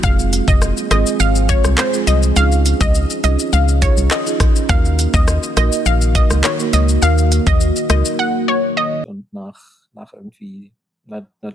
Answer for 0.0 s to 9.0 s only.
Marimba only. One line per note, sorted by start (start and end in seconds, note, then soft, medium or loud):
0.03 0.57 G#3 medium
0.03 0.57 C4 medium
0.03 0.57 F4 medium
0.03 0.57 G#4 loud
0.91 1.13 G#3 medium
0.91 1.13 C4 medium
0.91 1.13 F4 medium
0.91 1.13 G#4 medium
1.49 1.71 G#3 medium
1.49 1.71 C4 medium
1.49 1.71 F4 medium
1.49 1.71 G#4 medium
1.93 2.15 G#3 medium
1.93 2.15 C4 medium
1.93 2.15 F4 medium
1.93 2.15 G#4 medium
2.36 2.90 C#4 loud
2.36 2.90 D#4 medium
2.36 2.90 F4 medium
2.36 2.90 G#4 loud
3.23 3.46 C#4 medium
3.23 3.46 D#4 medium
3.23 3.46 F4 medium
3.23 3.46 G#4 medium
3.82 4.04 C#4 medium
3.82 4.04 D#4 medium
3.82 4.04 F4 medium
3.82 4.04 G#4 medium
4.26 4.48 C#4 medium
4.26 4.48 D#4 medium
4.26 4.48 F4 medium
4.26 4.48 G#4 medium
4.69 5.23 A#3 loud
4.69 5.23 D#4 medium
4.69 5.23 F#4 medium
4.69 5.23 A#4 loud
5.56 5.79 A#3 medium
5.56 5.79 D#4 medium
5.56 5.79 F#4 medium
5.56 5.79 A#4 medium
6.15 6.37 A#3 medium
6.15 6.37 D#4 medium
6.15 6.37 F#4 medium
6.15 6.37 A#4 medium
6.59 6.81 A#3 medium
6.59 6.81 D#4 medium
6.59 6.81 F#4 medium
6.59 6.81 A#4 medium
7.02 7.56 A#3 medium
7.02 7.56 D#4 medium
7.02 7.56 F#4 medium
7.02 7.56 A#4 loud
7.89 8.12 A#3 medium
7.89 8.12 D#4 medium
7.89 8.12 F#4 medium
7.89 8.12 A#4 medium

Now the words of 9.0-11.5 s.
und nach nach irgendwie einer, einer